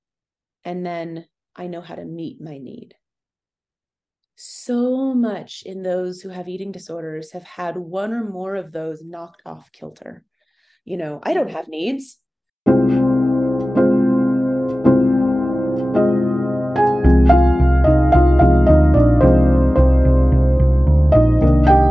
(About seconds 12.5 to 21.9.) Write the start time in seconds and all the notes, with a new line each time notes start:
12.66 C2 C3 G#3 C4 F4 C5
13.75 G#3 C4 F4 C5
14.84 C2 C3 G#3 C4 F4 C5
15.94 G#3 C4 F4 D#5
16.76 G#4 G#5
17.04 C2 F3 G#3 C4
17.29 F4 F5
17.60 C2
17.84 C2 D#4 D#5
18.12 C2 F4 F5
18.39 C2 F3 G#3 C4 F4 F5
18.66 D2 D#4 D#5
18.94 A#1 D4 D5
19.21 C2 F3 G#3 C4 C5
19.76 C2 C4 C5
20.05 C2
20.32 C2
20.59 C2
20.87 D2
21.12 A#1 D#4 D#5
21.41 C2 D#3 A#3 D4
21.67 G4 G5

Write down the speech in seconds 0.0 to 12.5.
And then I know how to meet my need so much in those who have eating disorders have had one or more of those knocked off kilter. You know, I don't have needs